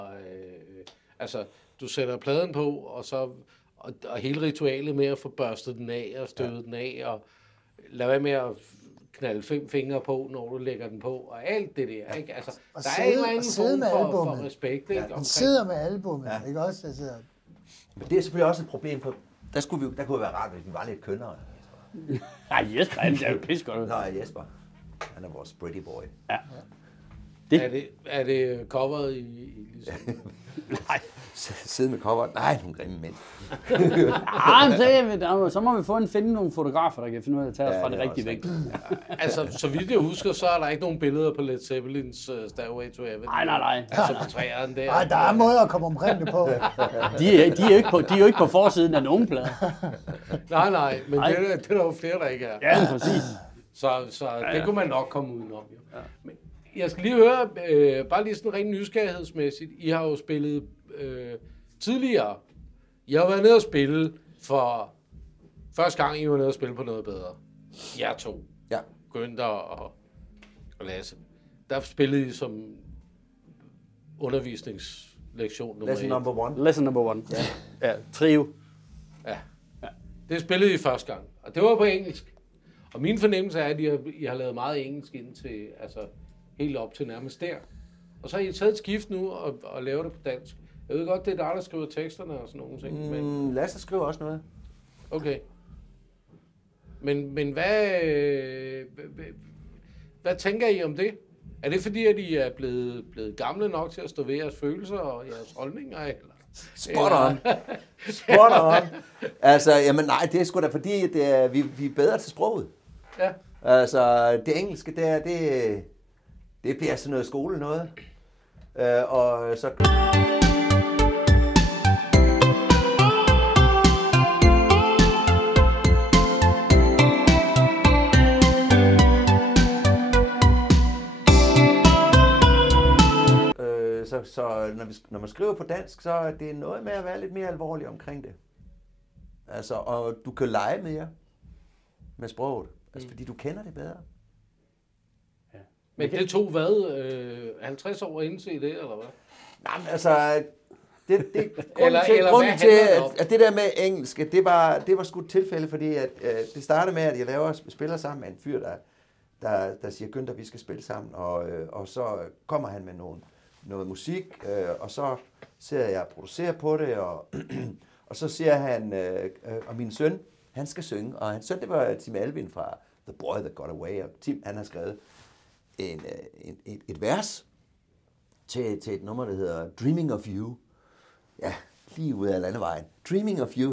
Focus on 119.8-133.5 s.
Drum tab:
CC |--------|--------|--------|--------|
HH |xxxxxxxx|xxxxxxxx|xxxxxxxx|xxxxxxxx|
SD |--o---o-|--o---o-|--o---o-|--o---o-|
BD |o----o--|o---oo--|o---oo--|o---oo--|

CC |--------|x-------|
HH |xxxxxx--|xxxxxxxx|
SD |--o---o-|--o---o-|
BD |o----oo-|o--oo---|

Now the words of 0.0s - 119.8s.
Øh, altså, du sætter pladen på, og så... Og, og hele ritualet med at få børstet den af og støvet ja. den af, og lad være med at knalde fem fingre på, når du lægger den på, og alt det der, ikke? Altså, Og der er sidde- en eller anden form med for, albummet. for respekt, ikke? Omkring- sidder med albummet, Ja. ja. ikke også? Altså, Men det er selvfølgelig også et problem, for der, skulle vi, der kunne være rart, hvis vi var lidt kønnere. Nej, Jesper, han ser jo pis godt ud. Nå, Jesper. Han er vores pretty boy. Det- Er det, er det coveret i, i ligesom... Nej. Sidde med coveret. Nej, nogle grimme mænd. Ah, så, er så må vi få en, finde nogle fotografer, der kan finde ud af at tage os Ja, fra det det er rigtige vægt. altså, så vidt jeg husker, så er der ikke nogen billeder på Led Zeppelins uh, Stairway to Heaven. Nej, nej, nej. Altså på træerne der. ej, der er måder at komme omkring det på. De er, de, er jo ikke på, de er jo ikke på forsiden af nogen plade. Nej, nej, men Nej. det, er, det er der jo flere, der ikke er. Ja, præcis. Så, så ja, ja. det kunne man nok komme udenom. Jo. Ja. Men jeg skal lige høre, øh, bare lige sådan rent nysgerrighedsmæssigt. I har jo spillet øh, tidligere. I har været nede og spille for første gang, I var nede og spille på noget bedre. Jeg to. Ja. Günther og, og Lasse. Der spillede I som undervisningslektion nummer Lesson et. number one. Lesson number one. Ja. ja trio. Ja. Det spillede I første gang, og det var på engelsk. Og min fornemmelse er, at I har, I har lavet meget engelsk ind til, altså helt op til nærmest der. Og så har I taget et skift nu og, og laver det på dansk. Jeg ved godt, det er dig, der skriver teksterne og sådan nogle ting, mm. men Lasse skriver også noget. okay. Men, men hvad, øh, hvad, hvad, hvad tænker I om det? Er det fordi, at I er blevet, blevet gamle nok til at stå ved jeres følelser og jeres holdninger? Eller? Spot on. Spot on. Altså, jamen nej, det er sgu da fordi, at det er, vi, vi er bedre til sproget. Ja. Altså, det engelske, det, er, det, det bliver sådan noget skole noget. Øh, og så,